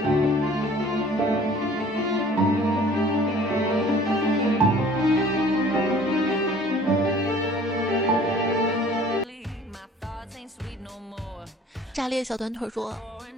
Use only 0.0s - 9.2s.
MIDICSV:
0, 0, Header, 1, 5, 480
1, 0, Start_track
1, 0, Key_signature, -2, "minor"
1, 0, Tempo, 776197
1, 22, Time_signature, 6, 3, 24, 8
1, 1461, Tempo, 750939
1, 4341, Tempo, 809717
1, 5745, End_track
2, 0, Start_track
2, 0, Title_t, "Felt piano"
2, 0, Program_c, 0, 0
2, 0, Control_c, 0, 64, 127
2, 26, Note_on_c, 0, 38, 52
2, 26, Note_on_c, 0, 79, 86
2, 33, Control_c, 0, 64, 0
2, 147, Control_c, 0, 64, 127
2, 708, Note_off_c, 0, 79, 0
2, 711, Note_off_c, 0, 38, 0
2, 731, Note_on_c, 0, 57, 41
2, 732, Note_on_c, 0, 77, 59
2, 734, Note_on_c, 0, 69, 40
2, 736, Note_on_c, 0, 74, 48
2, 1437, Note_off_c, 0, 57, 0
2, 1438, Note_off_c, 0, 77, 0
2, 1439, Note_off_c, 0, 69, 0
2, 1440, Note_off_c, 0, 74, 0
2, 1468, Note_on_c, 0, 82, 85
2, 1469, Note_on_c, 0, 43, 63
2, 1474, Control_c, 0, 64, 0
2, 1581, Control_c, 0, 64, 127
2, 2166, Note_off_c, 0, 43, 0
2, 2188, Note_on_c, 0, 57, 45
2, 2190, Note_on_c, 0, 67, 49
2, 2192, Note_on_c, 0, 74, 53
2, 2875, Note_off_c, 0, 57, 0
2, 2876, Note_off_c, 0, 67, 0
2, 2876, Note_off_c, 0, 82, 0
2, 2877, Note_off_c, 0, 74, 0
2, 2894, Note_on_c, 0, 81, 97
2, 2898, Note_on_c, 0, 36, 67
2, 2910, Control_c, 0, 64, 0
2, 3028, Control_c, 0, 64, 127
2, 3591, Note_off_c, 0, 81, 0
2, 3597, Note_off_c, 0, 36, 0
2, 3617, Note_on_c, 0, 60, 55
2, 3619, Note_on_c, 0, 79, 85
2, 3621, Note_on_c, 0, 67, 53
2, 3621, Note_on_c, 0, 75, 58
2, 3842, Note_off_c, 0, 79, 0
2, 4316, Note_off_c, 0, 60, 0
2, 4318, Note_off_c, 0, 67, 0
2, 4318, Note_off_c, 0, 75, 0
2, 4341, Note_on_c, 0, 43, 68
2, 4342, Note_on_c, 0, 74, 85
2, 4353, Control_c, 0, 64, 0
2, 4462, Control_c, 0, 64, 127
2, 5038, Note_off_c, 0, 74, 0
2, 5039, Note_off_c, 0, 43, 0
2, 5062, Note_on_c, 0, 81, 84
2, 5063, Note_on_c, 0, 58, 46
2, 5065, Note_on_c, 0, 69, 41
2, 5069, Note_on_c, 0, 74, 52
2, 5745, Note_off_c, 0, 58, 0
2, 5745, Note_off_c, 0, 69, 0
2, 5745, Note_off_c, 0, 74, 0
2, 5745, Note_off_c, 0, 81, 0
2, 5745, End_track
3, 0, Start_track
3, 0, Title_t, "String section"
3, 0, Program_c, 1, 48
3, 0, Note_on_c, 1, 69, 43
3, 0, Note_on_c, 1, 74, 39
3, 14, Note_on_c, 1, 57, 49
3, 1457, Note_off_c, 1, 74, 0
3, 1462, Note_off_c, 1, 69, 0
3, 1465, Note_on_c, 1, 74, 58
3, 1469, Note_on_c, 1, 67, 56
3, 2875, Note_off_c, 1, 74, 0
3, 2895, Note_off_c, 1, 57, 0
3, 2899, Note_on_c, 1, 75, 65
3, 2902, Note_on_c, 1, 60, 63
3, 4343, Note_off_c, 1, 75, 0
3, 4344, Note_off_c, 1, 60, 0
3, 4345, Note_on_c, 1, 58, 63
3, 4346, Note_off_c, 1, 67, 0
3, 4346, Note_on_c, 1, 74, 65
3, 4347, Note_on_c, 1, 69, 60
3, 5745, Note_off_c, 1, 58, 0
3, 5745, Note_off_c, 1, 69, 0
3, 5745, Note_off_c, 1, 74, 0
3, 5745, End_track
4, 0, Start_track
4, 0, Title_t, "Violin section"
4, 0, Program_c, 2, 48
4, 29, Note_on_c, 2, 57, 48
4, 139, Note_off_c, 2, 57, 0
4, 152, Note_on_c, 2, 62, 47
4, 267, Note_off_c, 2, 62, 0
4, 274, Note_on_c, 2, 65, 49
4, 386, Note_off_c, 2, 65, 0
4, 389, Note_on_c, 2, 69, 48
4, 501, Note_off_c, 2, 69, 0
4, 503, Note_on_c, 2, 65, 47
4, 612, Note_on_c, 2, 62, 52
4, 617, Note_off_c, 2, 65, 0
4, 727, Note_on_c, 2, 57, 52
4, 730, Note_off_c, 2, 62, 0
4, 847, Note_off_c, 2, 57, 0
4, 852, Note_on_c, 2, 62, 54
4, 966, Note_on_c, 2, 65, 50
4, 971, Note_off_c, 2, 62, 0
4, 1090, Note_off_c, 2, 65, 0
4, 1092, Note_on_c, 2, 69, 52
4, 1216, Note_off_c, 2, 69, 0
4, 1218, Note_on_c, 2, 65, 59
4, 1341, Note_off_c, 2, 65, 0
4, 1349, Note_on_c, 2, 62, 51
4, 1463, Note_on_c, 2, 57, 52
4, 1466, Note_off_c, 2, 62, 0
4, 1578, Note_off_c, 2, 57, 0
4, 1587, Note_on_c, 2, 58, 56
4, 1708, Note_off_c, 2, 58, 0
4, 1711, Note_on_c, 2, 62, 61
4, 1829, Note_on_c, 2, 67, 54
4, 1830, Note_off_c, 2, 62, 0
4, 1942, Note_on_c, 2, 62, 56
4, 1948, Note_off_c, 2, 67, 0
4, 2062, Note_on_c, 2, 58, 56
4, 2063, Note_off_c, 2, 62, 0
4, 2180, Note_on_c, 2, 57, 61
4, 2182, Note_off_c, 2, 58, 0
4, 2297, Note_on_c, 2, 58, 63
4, 2300, Note_off_c, 2, 57, 0
4, 2418, Note_off_c, 2, 58, 0
4, 2418, Note_on_c, 2, 62, 64
4, 2538, Note_off_c, 2, 62, 0
4, 2538, Note_on_c, 2, 67, 62
4, 2657, Note_on_c, 2, 62, 68
4, 2658, Note_off_c, 2, 67, 0
4, 2774, Note_on_c, 2, 58, 60
4, 2778, Note_off_c, 2, 62, 0
4, 2889, Note_on_c, 2, 55, 59
4, 2897, Note_off_c, 2, 58, 0
4, 3005, Note_off_c, 2, 55, 0
4, 3016, Note_on_c, 2, 60, 59
4, 3135, Note_on_c, 2, 63, 66
4, 3138, Note_off_c, 2, 60, 0
4, 3253, Note_on_c, 2, 67, 62
4, 3257, Note_off_c, 2, 63, 0
4, 3370, Note_on_c, 2, 63, 59
4, 3377, Note_off_c, 2, 67, 0
4, 3484, Note_on_c, 2, 60, 58
4, 3495, Note_off_c, 2, 63, 0
4, 3601, Note_on_c, 2, 55, 67
4, 3612, Note_off_c, 2, 60, 0
4, 3724, Note_on_c, 2, 60, 64
4, 3730, Note_off_c, 2, 55, 0
4, 3840, Note_on_c, 2, 63, 67
4, 3852, Note_off_c, 2, 60, 0
4, 3969, Note_on_c, 2, 67, 60
4, 3970, Note_off_c, 2, 63, 0
4, 4091, Note_on_c, 2, 63, 62
4, 4094, Note_off_c, 2, 67, 0
4, 4216, Note_off_c, 2, 63, 0
4, 4221, Note_on_c, 2, 60, 59
4, 4339, Note_on_c, 2, 62, 57
4, 4343, Note_off_c, 2, 60, 0
4, 4448, Note_off_c, 2, 62, 0
4, 4453, Note_on_c, 2, 67, 57
4, 4574, Note_off_c, 2, 67, 0
4, 4577, Note_on_c, 2, 69, 61
4, 4694, Note_on_c, 2, 70, 53
4, 4697, Note_off_c, 2, 69, 0
4, 4817, Note_off_c, 2, 70, 0
4, 4823, Note_on_c, 2, 69, 55
4, 4943, Note_off_c, 2, 69, 0
4, 4945, Note_on_c, 2, 67, 52
4, 5056, Note_on_c, 2, 62, 57
4, 5064, Note_off_c, 2, 67, 0
4, 5175, Note_on_c, 2, 67, 54
4, 5179, Note_off_c, 2, 62, 0
4, 5296, Note_on_c, 2, 69, 59
4, 5298, Note_off_c, 2, 67, 0
4, 5417, Note_on_c, 2, 70, 56
4, 5419, Note_off_c, 2, 69, 0
4, 5537, Note_on_c, 2, 69, 50
4, 5540, Note_off_c, 2, 70, 0
4, 5660, Note_off_c, 2, 69, 0
4, 5660, Note_on_c, 2, 67, 43
4, 5745, Note_off_c, 2, 67, 0
4, 5745, End_track
5, 0, Start_track
5, 0, Title_t, "Cello"
5, 0, Program_c, 3, 42
5, 23, Note_on_c, 3, 57, 57
5, 2901, Note_on_c, 3, 55, 75
5, 2911, Note_off_c, 3, 57, 0
5, 4338, Note_off_c, 3, 55, 0
5, 4342, Note_on_c, 3, 58, 71
5, 5745, Note_off_c, 3, 58, 0
5, 5745, End_track
0, 0, End_of_file